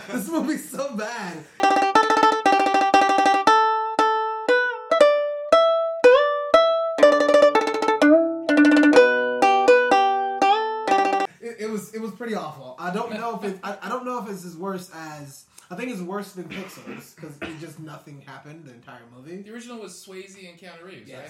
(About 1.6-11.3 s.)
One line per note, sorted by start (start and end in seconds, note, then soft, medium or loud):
1.63 1.69 G4 medium
1.70 1.75 G4 medium
1.76 1.81 G4 medium
1.82 1.89 G4 soft
1.95 2.02 A4 medium
2.03 2.09 A4 medium
2.10 2.16 A4 medium
2.17 2.22 A4 medium
2.23 2.30 A4 medium
2.32 2.39 A4 medium
2.46 2.51 G4 medium
2.52 2.58 G4 soft
2.59 2.65 G4 medium
2.66 2.73 G4 medium
2.74 2.80 G4 medium
2.81 2.88 G4 medium
2.94 3.00 G4 medium
3.01 3.08 G4 soft
3.09 3.16 G4 medium
3.18 3.24 G4 medium
3.26 3.32 G4 medium
3.34 3.40 G4 medium
3.47 3.93 A4 medium
3.99 4.45 A4 medium
4.48 4.74 B4 medium
4.74 4.89 A4 medium
4.91 4.99 E5 soft
5.01 5.48 D5 medium
5.52 5.99 E5 medium
6.04 6.49 D5 medium
6.54 6.99 E5 medium
6.98 9.90 D3 soft
7.03 7.09 D5 medium
7.12 7.17 D5 medium
7.20 7.25 D5 medium
7.28 7.33 D5 medium
7.34 7.39 D5 medium
7.42 7.47 D5 medium
7.55 7.60 A4 medium
7.61 7.66 A4 medium
7.67 7.73 A4 medium
7.74 7.80 A4 medium
7.82 7.87 A4 medium
7.88 7.94 A4 soft
8.02 8.46 E4 medium
8.49 8.55 D4 medium
8.57 8.63 D4 soft
8.65 8.70 D4 medium
8.71 8.75 D4 soft
8.76 8.82 D4 medium
8.83 8.90 D4 soft
8.93 11.25 B2 medium
8.93 9.40 B4 medium
9.42 9.65 G4 medium
9.68 9.90 B4 medium
9.91 10.37 G4 medium
10.42 10.87 A4 medium
10.87 11.25 G3 soft
10.87 10.97 G4 medium
10.98 11.04 G4 soft
11.05 11.12 G4 soft
11.13 11.19 G4 soft
11.20 11.25 G4 soft